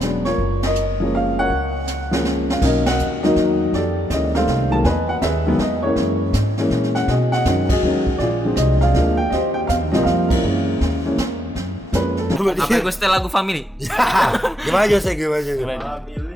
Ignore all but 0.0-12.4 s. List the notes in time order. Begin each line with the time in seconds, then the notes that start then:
Already playing: E1
0.01 F#3 G#3 B3 D4, snare, hi-hat pedal
0.25 F4 A#4 C#5, snare
0.38 F#1, brush sweep, kick
0.63 A#4 D#5, snare, ride
0.75 hi-hat pedal
1.00 F3 G#3 A#3 C#4
1.15 F5
1.39 A#4 C#5 F#5
1.50 C#2, brush sweep, kick
1.87 snare, hi-hat pedal
2.11 F3 G#3 A#3 C#4, snare
2.25 snare
2.50 F5, snare
2.61 B1 D#3 F#3 A#3 C#4 F#4 A#4 D#5, brush sweep, kick, snare, crash
2.86 A#4 D#5 F#5, snare, ride
2.99 D#2, hi-hat pedal
3.23 D#3 F#3 A#3 D#4 F#4 A#4 D#5, snare
3.36 E2, kick, snare
3.73 F2 G4 A4 D5, brush sweep, kick, snare
4.10 D2 E3 G#3 A#3 C#4 D#5, kick, snare, hi-hat pedal
4.35 D#3 G3 A3 C4 A4 C5 F5, snare
4.47 C2, kick, snare
4.71 D#3 F#3 G#3 A#3 A5
4.84 E2 B4 D#5 G#5, brush sweep, kick, snare
5.09 F#5
5.22 D#2 G#4 B4 E5, kick, snare, hi-hat pedal
5.46 D#3 F#3 G#3 B3
5.59 E2 D#5, kick, snare
5.83 E3 G#3 A#3 C#4 E4 A#4 C#5
5.96 F#2, brush sweep, kick, snare
6.33 G#2, kick, snare, hi-hat pedal
6.57 E3 G#3 A#3 C#4, snare
6.70 A#2, kick, snare
6.83 snare
6.95 F#5, snare
7.08 B2 F#4 G#4 D#5, brush sweep, kick, snare
7.32 D#5 F#5, snare
7.45 F#2 D#3 F#3 G#3 C#4, kick, snare, hi-hat pedal
7.69 F#4 G#4 D#5, kick, ride
7.83 D#2 D#3 F#3 G#3 C#4
8.07 kick
8.18 A#1 F4 G#4 D5, brush sweep, kick, snare
8.44 D3 F3 G#3 C4
8.56 C2 D#5, kick, snare, hi-hat pedal
8.81 G#4 D5 F5, snare
8.94 D2 D3 F3 G#3 A#3, kick, snare
9.17 G5
9.30 D#2 G4 C5 D#5, brush sweep, kick, snare
9.54 G5
9.67 E2 F5, kick, snare, hi-hat pedal
9.81 D#2
9.92 C2 F3 G3 A#3 C4 D#5, snare
10.03 F2 F5, kick, snare
10.29 C#4 E4 A#4, kick, ride
10.43 F#2 E3 G#3 A#3 C#4, brush sweep
10.81 D#2, kick, snare
11.05 E3 G#3 A#3 C#4
11.18 E2, kick, snare, hi-hat pedal
11.55 F#2, brush sweep, kick, snare
11.81 muted upright bass stroke
11.92 F2 F3 G#3 A#3 C#4 B4, kick, snare, hi-hat pedal
12.17 A4, snare
12.29 C#2 F3 G#3 A#3 C#4 A#4, kick, snare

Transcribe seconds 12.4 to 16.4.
Berarti- Apa gue setel lagu family? gimana aja saya gimana aja? Gimana?